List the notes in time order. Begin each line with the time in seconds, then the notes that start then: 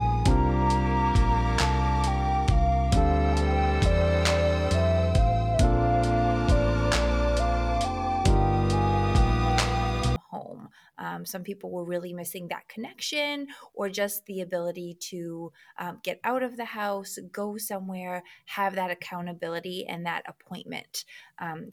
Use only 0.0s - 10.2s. Already playing: A#1 G3 B3 D#4 F4 A#4 G#5 D#6
0.25 C2 D3 G3 A#3 C4 D4 G4 A#4 A#5 D6, kick, closed hi-hat
0.30 F4 A#4
0.70 closed hi-hat
1.15 A#1, kick, closed hi-hat
1.59 C2 A5, clap, closed hi-hat
2.04 G5, closed hi-hat
2.48 C2 F5, kick, closed hi-hat
2.92 D2 E3 G3 C4 D4 A4 C5 G5 E6, kick, closed hi-hat
2.96 G4 A4
3.33 A5
3.37 G5, closed hi-hat
3.82 E2 D5, kick, closed hi-hat
4.26 clap, closed hi-hat
4.71 F2 E5, closed hi-hat
5.15 A1 F5, kick, closed hi-hat
5.54 E5
5.59 A#1 F3 A#3 C4 D4 A#4 C5 F5 A5 D6, kick, closed hi-hat
5.63 F4 A4
6.03 closed hi-hat
6.49 A1 D5, kick, closed hi-hat
6.93 A#1 D5, clap, closed hi-hat
7.37 F5, closed hi-hat
7.81 F1 G5, closed hi-hat
8.25 G1 D#3 G3 B3 D#4 F4 G4 F5 D#6, kick, closed hi-hat
8.30 A#4
8.70 G#5, closed hi-hat
9.15 A#1 G5, kick, closed hi-hat
9.59 clap, closed hi-hat
10.03 B1, closed hi-hat